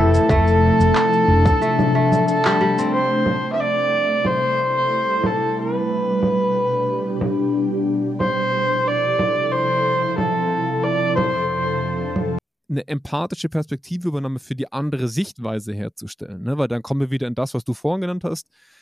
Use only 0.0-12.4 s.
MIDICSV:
0, 0, Header, 1, 6, 480
1, 0, Start_track
1, 0, Key_signature, 0, "minor"
1, 0, Tempo, 659341
1, 215, Time_signature, 4, 2, 24, 8
1, 9018, End_track
2, 0, Start_track
2, 0, Title_t, "Kamancheh"
2, 0, Program_c, 0, 110
2, 0, Note_on_c, 0, 69, 92
2, 1654, Note_off_c, 0, 69, 0
2, 1658, Note_on_c, 0, 69, 91
2, 2107, Note_off_c, 0, 69, 0
2, 2137, Note_on_c, 0, 72, 87
2, 2539, Note_off_c, 0, 72, 0
2, 2567, Note_on_c, 0, 76, 66
2, 2622, Note_on_c, 0, 74, 97
2, 2633, Note_off_c, 0, 76, 0
2, 3107, Note_on_c, 0, 72, 98
2, 3117, Note_off_c, 0, 74, 0
2, 3828, Note_on_c, 0, 69, 80
2, 3839, Note_off_c, 0, 72, 0
2, 4068, Note_on_c, 0, 71, 78
2, 4079, Note_off_c, 0, 69, 0
2, 5501, Note_off_c, 0, 71, 0
2, 5970, Note_on_c, 0, 72, 94
2, 6457, Note_on_c, 0, 74, 90
2, 6468, Note_off_c, 0, 72, 0
2, 6926, Note_on_c, 0, 72, 93
2, 6937, Note_off_c, 0, 74, 0
2, 7403, Note_off_c, 0, 72, 0
2, 7407, Note_on_c, 0, 69, 82
2, 7886, Note_on_c, 0, 74, 90
2, 7897, Note_off_c, 0, 69, 0
2, 8117, Note_off_c, 0, 74, 0
2, 8122, Note_on_c, 0, 72, 88
2, 8819, Note_off_c, 0, 72, 0
2, 9018, End_track
3, 0, Start_track
3, 0, Title_t, "Ambient pad"
3, 0, Program_c, 1, 92
3, 0, Note_on_c, 1, 48, 89
3, 0, Note_on_c, 1, 53, 81
3, 0, Note_on_c, 1, 57, 81
3, 0, Note_on_c, 1, 64, 93
3, 196, Note_off_c, 1, 64, 0
3, 219, Note_on_c, 1, 62, 95
3, 2106, Note_off_c, 1, 57, 0
3, 2107, Note_off_c, 1, 48, 0
3, 2107, Note_off_c, 1, 53, 0
3, 2118, Note_off_c, 1, 62, 0
3, 2137, Note_on_c, 1, 55, 76
3, 2137, Note_on_c, 1, 64, 85
3, 2138, Note_on_c, 1, 48, 74
3, 2139, Note_on_c, 1, 57, 72
3, 4037, Note_off_c, 1, 48, 0
3, 4037, Note_off_c, 1, 64, 0
3, 4038, Note_off_c, 1, 57, 0
3, 4060, Note_on_c, 1, 62, 73
3, 4061, Note_on_c, 1, 47, 82
3, 4062, Note_on_c, 1, 67, 90
3, 5947, Note_off_c, 1, 55, 0
3, 5958, Note_off_c, 1, 62, 0
3, 5959, Note_off_c, 1, 47, 0
3, 5959, Note_off_c, 1, 67, 0
3, 5971, Note_on_c, 1, 48, 77
3, 5971, Note_on_c, 1, 53, 70
3, 5971, Note_on_c, 1, 69, 91
3, 5973, Note_on_c, 1, 64, 73
3, 7875, Note_off_c, 1, 64, 0
3, 7892, Note_on_c, 1, 41, 81
3, 7892, Note_on_c, 1, 62, 75
3, 9018, Note_off_c, 1, 41, 0
3, 9018, Note_off_c, 1, 48, 0
3, 9018, Note_off_c, 1, 53, 0
3, 9018, Note_off_c, 1, 62, 0
3, 9018, Note_off_c, 1, 69, 0
3, 9018, End_track
4, 0, Start_track
4, 0, Title_t, "Kora"
4, 0, Program_c, 2, 46
4, 0, Note_on_c, 2, 52, 88
4, 0, Note_on_c, 2, 57, 73
4, 0, Note_on_c, 2, 60, 71
4, 0, Note_on_c, 2, 64, 76
4, 0, Note_on_c, 2, 67, 73
4, 0, Note_on_c, 2, 69, 77
4, 215, Note_off_c, 2, 57, 0
4, 218, Note_on_c, 2, 57, 92
4, 251, Note_off_c, 2, 52, 0
4, 332, Note_off_c, 2, 60, 0
4, 650, Note_off_c, 2, 67, 0
4, 937, Note_off_c, 2, 69, 0
4, 1003, Note_off_c, 2, 64, 0
4, 1063, Note_on_c, 2, 69, 75
4, 1173, Note_off_c, 2, 57, 0
4, 1176, Note_on_c, 2, 57, 72
4, 1417, Note_off_c, 2, 57, 0
4, 1420, Note_on_c, 2, 57, 78
4, 1786, Note_on_c, 2, 55, 77
4, 1889, Note_off_c, 2, 55, 0
4, 1898, Note_on_c, 2, 55, 73
4, 2022, Note_off_c, 2, 69, 0
4, 2027, Note_on_c, 2, 60, 75
4, 2171, Note_off_c, 2, 55, 0
4, 2874, Note_off_c, 2, 57, 0
4, 3338, Note_off_c, 2, 60, 0
4, 9018, End_track
5, 0, Start_track
5, 0, Title_t, "Fretless electric bass"
5, 0, Program_c, 3, 35
5, 0, Note_on_c, 3, 29, 98
5, 125, Note_off_c, 3, 29, 0
5, 213, Note_on_c, 3, 29, 101
5, 501, Note_off_c, 3, 29, 0
5, 580, Note_on_c, 3, 29, 90
5, 650, Note_off_c, 3, 29, 0
5, 932, Note_on_c, 3, 29, 95
5, 1084, Note_off_c, 3, 29, 0
5, 9018, End_track
6, 0, Start_track
6, 0, Title_t, "Drums"
6, 103, Note_on_c, 9, 82, 65
6, 176, Note_off_c, 9, 82, 0
6, 213, Note_on_c, 9, 36, 114
6, 219, Note_on_c, 9, 82, 54
6, 286, Note_off_c, 9, 36, 0
6, 292, Note_off_c, 9, 82, 0
6, 344, Note_on_c, 9, 82, 34
6, 416, Note_off_c, 9, 82, 0
6, 586, Note_on_c, 9, 82, 67
6, 659, Note_off_c, 9, 82, 0
6, 694, Note_on_c, 9, 39, 74
6, 699, Note_on_c, 9, 82, 54
6, 767, Note_off_c, 9, 39, 0
6, 772, Note_off_c, 9, 82, 0
6, 825, Note_on_c, 9, 82, 31
6, 898, Note_off_c, 9, 82, 0
6, 1060, Note_on_c, 9, 64, 87
6, 1061, Note_on_c, 9, 36, 98
6, 1065, Note_on_c, 9, 82, 63
6, 1133, Note_off_c, 9, 64, 0
6, 1134, Note_off_c, 9, 36, 0
6, 1138, Note_off_c, 9, 82, 0
6, 1180, Note_on_c, 9, 82, 51
6, 1253, Note_off_c, 9, 82, 0
6, 1303, Note_on_c, 9, 64, 84
6, 1308, Note_on_c, 9, 82, 28
6, 1376, Note_off_c, 9, 64, 0
6, 1381, Note_off_c, 9, 82, 0
6, 1543, Note_on_c, 9, 64, 59
6, 1548, Note_on_c, 9, 82, 59
6, 1616, Note_off_c, 9, 64, 0
6, 1621, Note_off_c, 9, 82, 0
6, 1660, Note_on_c, 9, 82, 56
6, 1733, Note_off_c, 9, 82, 0
6, 1782, Note_on_c, 9, 39, 75
6, 1787, Note_on_c, 9, 82, 32
6, 1854, Note_off_c, 9, 39, 0
6, 1860, Note_off_c, 9, 82, 0
6, 2026, Note_on_c, 9, 82, 66
6, 2099, Note_off_c, 9, 82, 0
6, 2373, Note_on_c, 9, 64, 74
6, 2446, Note_off_c, 9, 64, 0
6, 3092, Note_on_c, 9, 64, 68
6, 3164, Note_off_c, 9, 64, 0
6, 3811, Note_on_c, 9, 64, 75
6, 3884, Note_off_c, 9, 64, 0
6, 4533, Note_on_c, 9, 64, 70
6, 4605, Note_off_c, 9, 64, 0
6, 5250, Note_on_c, 9, 64, 67
6, 5323, Note_off_c, 9, 64, 0
6, 5972, Note_on_c, 9, 64, 66
6, 6045, Note_off_c, 9, 64, 0
6, 6692, Note_on_c, 9, 64, 65
6, 6764, Note_off_c, 9, 64, 0
6, 7412, Note_on_c, 9, 64, 65
6, 7485, Note_off_c, 9, 64, 0
6, 8135, Note_on_c, 9, 64, 70
6, 8208, Note_off_c, 9, 64, 0
6, 8851, Note_on_c, 9, 64, 63
6, 8924, Note_off_c, 9, 64, 0
6, 9018, End_track
0, 0, End_of_file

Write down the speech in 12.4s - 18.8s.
eine empathische Perspektiveübernahme für die andere Sichtweise herzustellen. Ne? Weil dann kommen wir wieder in das, was du vorhin genannt hast.